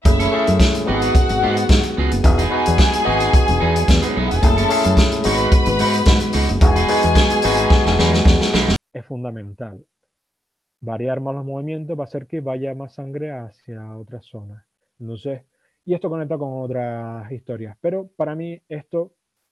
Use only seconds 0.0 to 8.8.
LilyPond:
<<
  \new Staff \with { instrumentName = "String section" } { \time 4/4 \key e \major \tempo 4 = 110 <e' e''>4 r8 <fis' fis''>2 r8 | <gis' gis''>2.~ <gis' gis''>32 r32 <b b'>32 <cis' cis''>32 <dis' dis''>32 <e' e''>32 <fis' fis''>32 <gis' gis''>32 | <a' a''>4 r8 <b' b''>2 r8 | <gis' gis''>2.~ <gis' gis''>8 r8 | }
  \new Staff \with { instrumentName = "Clean electric guitar" } { \time 4/4 \key e \major r16 <cis' e' a'>16 <cis' e' a'>16 r8. <b fis' b'>16 <b fis' gis'>16 r8 <b fis' gis'>16 r8. <b fis' gis'>16 r16 | r16 <b dis' gis'>16 <b dis' gis'>16 r8. <b dis' gis'>16 <b dis' gis'>16 r8 <b dis' gis'>16 r8 <b dis' gis'>16 <b dis' gis'>16 r16 | r16 <cis' e' a'>16 <cis' e' a'>16 r8. <dis' fis' cis''>16 <dis' fis' b'>16 r8 <dis' fis' b'>16 r8. <dis' fis' b'>16 r16 | r16 <dis' gis' b'>16 <dis' gis' b'>16 r8. <dis' gis' b'>16 <dis' gis' b'>16 r8 <dis' gis' b'>16 r8. <dis' gis' b'>16 r16 | }
  \new Staff \with { instrumentName = "Tine electric piano" } { \time 4/4 \key e \major <a cis' e' gis'>8 <a cis' e' gis'>8 r8 <b dis' fis' g' gis'>4. r4 | <b dis' fis' gis'>8 <b dis' fis' b'>8 r8 <b dis' fis' gis'>4. r4 | <a cis' e' gis'>8 <a cis' e' gis'>8 r8 <gis b dis' fis'>4. r4 | <gis b dis' fis'>8 <gis b dis' fis'>8 r8 <gis b dis' fis'>4. r4 | }
  \new Staff \with { instrumentName = "Fingered electric bass" } { \clef bass \time 4/4 \key e \major fis,,8 r16 fis,16 r8 gis,,8 r16 gis,,16 gis,8 gis,16 r16 cis,16 fis,,16 | e,,8 r16 e,16 r8 gis,,8 r16 e,,16 e,8 e,16 r16 b,,16 e,,16 | fis,,8 r16 fis,16 r8 gis,,8 r16 gis,,16 gis,8 gis,16 r16 cis,16 fis,,16 | e,,8 r16 e,16 r8 gis,,8 r16 e,,16 e,8 e,16 r16 b,,16 e,,16 | }
  \new DrumStaff \with { instrumentName = "Drums" } \drummode { \time 4/4 <hh bd>16 hh8 hh16 <hh bd sn>16 hh8 hh16 <hh bd>16 hh8 hh16 <hh bd sn>16 hh8 hh16 | <hh bd>16 hh8 hh16 <hh bd sn>16 hh8 hh16 <hh bd>16 hh8 hh16 <hh bd sn>16 hh8 hh16 | <hh bd>16 hh16 hho16 hh16 <hh bd sn>16 hh16 hho16 hh16 <hh bd>16 hh16 hho16 hh16 <hh bd sn>16 hh16 hho16 hh16 | <hh bd>16 hh16 hho16 hh16 <hh bd sn>16 hh16 hho16 hh16 <bd sn>16 sn16 sn16 sn16 <bd sn>16 sn16 sn16 sn16 | }
>>